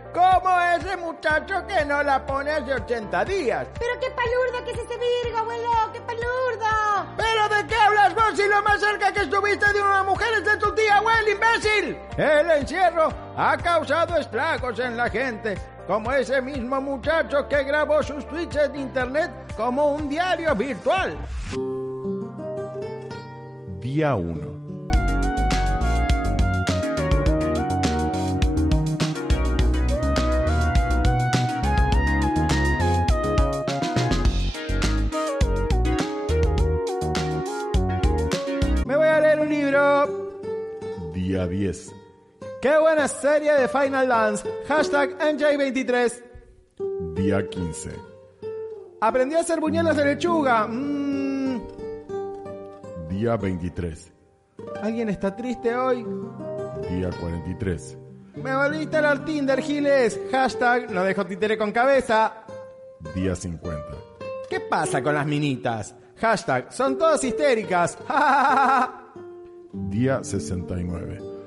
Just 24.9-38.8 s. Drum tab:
CC |----------------|----------------|----------------|----------------|
HH |xxxx-xoxxxxx-xxx|xxxx-xoxxxxx-xxx|xxxx-xoxxxxx-xxx|xxxx-xoxxxxx----|
CP |----x-------x---|----x-------x---|----x-------x---|----x-----------|
SD |----o-------o---|----o-------o---|----o-------o---|----o-------oooo|
BD |o-------o-o----o|o-------o-o---o-|o-------o-o----o|o-------o-o-----|

CC |x---------------|----------------|
HH |-xxx-xoxxxxx--xx|x-xx-xoxx-xx-xxx|
CP |----x-------x---|----x-------x---|
SD |----o-------o---|----o-------o---|
BD |o-------o-o----o|o-------o-o---o-|